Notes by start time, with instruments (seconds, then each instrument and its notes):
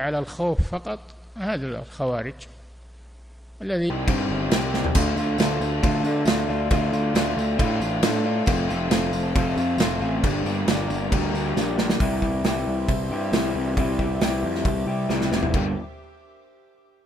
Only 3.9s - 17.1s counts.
Already playing: picked electric bass C2, clean electric guitar D#3 G3 C4 G4, analog synth pad G4 C5 D#5 C6
4.07 picked electric bass G2, clean electric guitar C3 D#3 G3 C4 G4, kick, crash
4.29 picked electric bass G1, clean electric guitar G3 C4 G4
4.51 picked electric bass C2, clean electric guitar D#3 G3 C4 G4, snare, crash
4.74 clean electric guitar G3 C4 G4, snare
4.84 floor tom
4.94 picked electric bass D2, clean electric guitar D3 A3 D4 F4, analog synth pad F4 A4 D5 A5, kick, tambourine, splash, crash
5.16 picked electric bass D2, clean electric guitar A3 D4 F4, tambourine
5.38 picked electric bass D2, clean electric guitar D3 A3 D4 F4, snare, tambourine, crash
5.61 picked electric bass D2, tambourine
5.83 picked electric bass D2, clean electric guitar D3 A3 D4 F4, kick, tambourine, crash
6.04 picked electric bass D3, clean electric guitar A3 D4 F4, tambourine
6.25 picked electric bass D2, clean electric guitar D3 A3 D4 F4, snare, tambourine, crash
6.49 picked electric bass D2, clean electric guitar A3 D4 F4, tambourine
6.71 picked electric bass D2, clean electric guitar D3 A3 D4 F4, analog synth pad G5, kick, tambourine, crash
6.92 picked electric bass D2, clean electric guitar A3 D4 F4, tambourine
7.14 picked electric bass D2, clean electric guitar D3 A3 D4 F4, snare, tambourine, crash
7.37 picked electric bass D2, tambourine
7.58 picked electric bass A2, clean electric guitar D3 A3 D4 F4, kick, tambourine, crash
7.80 picked electric bass A1, clean electric guitar A3 D4 F4, tambourine
8.03 picked electric bass A2, clean electric guitar D3 A3 D4 F4, snare, tambourine, crash
8.24 clean electric guitar A3 D4 F4
8.46 picked electric bass F1, clean electric guitar F2 C3 F3 A3 C4 F4, analog synth pad A4 C5 A5, kick, tambourine, crash
8.68 picked electric bass F1, clean electric guitar F3 A3 C4 F4, tambourine
8.90 picked electric bass F1, clean electric guitar F3 A3 C4 F4, snare, tambourine, crash
9.13 picked electric bass F1, tambourine
9.35 picked electric bass F1, clean electric guitar F2 C3 F3 A3 C4 F4, kick, tambourine, crash
9.57 picked electric bass F2, clean electric guitar F3 A3 C4 F4, tambourine
9.78 picked electric bass F1, clean electric guitar F3 A3 C4 F4, snare, tambourine, crash
10.01 picked electric bass A1, clean electric guitar F3 A3 C4 F4, tambourine
10.23 picked electric bass G1, clean electric guitar G2 D3 G3 A#3 D4 G4, analog synth pad G4 A#4 D5 A#5, kick, tambourine, crash
10.45 picked electric bass G1, clean electric guitar G3 A#3 D4 G4, tambourine
10.67 picked electric bass G1, clean electric guitar G3 A#3 D4 G4, snare, tambourine, crash
10.89 picked electric bass G1, tambourine
11.12 picked electric bass D2, clean electric guitar G2 D3 G3 A#3 D4 G4, kick, tambourine, crash
11.33 picked electric bass D2, clean electric guitar G3 A#3 D4 G4, tambourine
11.56 picked electric bass A#1, clean electric guitar G3 A#3 D4 G4, snare, tambourine
11.78 clean electric guitar G3 A#3 D4 G4, snare, tambourine
11.90 snare
12.00 picked electric bass C2, clean electric guitar C3 E3 G3 E4 G4, analog synth pad G4 C5 E5 C6, kick, open hi-hat
12.22 clean electric guitar G3 E4 G4, kick
12.44 picked electric bass C2, clean electric guitar E3 G3 E4 G4, snare, open hi-hat
12.67 picked electric bass C2
12.88 picked electric bass C2, kick, open hi-hat
13.10 picked electric bass G2, clean electric guitar E4 G4
13.14 clean electric guitar G3
13.32 picked electric bass C2, clean electric guitar C3 E3 G3 E4 G4, snare, open hi-hat
13.54 picked electric bass C2, clean electric guitar G3 E4 G4
13.76 picked electric bass C2, clean electric guitar C3 E3 G3 E4 G4, analog synth pad D6, kick, open hi-hat
13.99 clean electric guitar G3 E4 G4, kick
14.21 picked electric bass C2, clean electric guitar E3 G3 E4 G4, snare, open hi-hat
14.43 picked electric bass F2
14.55 snare
14.65 picked electric bass C2, kick, open hi-hat
14.87 picked electric bass C2, clean electric guitar G3 E4 G4
15.09 picked electric bass C2, clean electric guitar C3 E3 G3 E4 G4, snare
15.21 snare
15.32 picked electric bass F1, clean electric guitar G3 E4 G4, snare
15.43 floor tom
15.53 picked electric bass G1, clean electric guitar G2 D3 G3 A#3 D4 G4, kick, crash